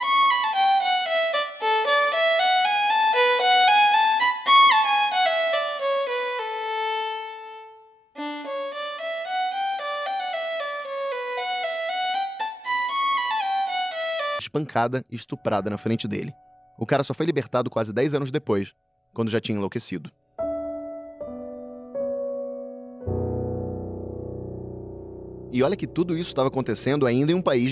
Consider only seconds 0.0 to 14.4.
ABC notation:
X:1
M:3/4
L:1/16
Q:1/4=114
K:Amix
V:1 name="Violin"
c'2 b a g2 f2 e2 d2 | [K:A] A2 d2 e2 f2 g2 a2 | B2 f2 g2 a2 b2 c'2 | a g2 f e2 d2 c2 B2 |
A8 z4 | [K:D] D2 c2 d2 e2 f2 g2 | d2 g f e2 d2 c2 B2 | f2 e2 f2 g2 a2 b2 |
c'2 b a g2 f2 e2 d2 |]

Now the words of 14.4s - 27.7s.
espancada e estuprada na frente dele. O cara só foi libertado quase 10 anos depois, quando já tinha enlouquecido. E olha que tudo isso estava acontecendo ainda em um país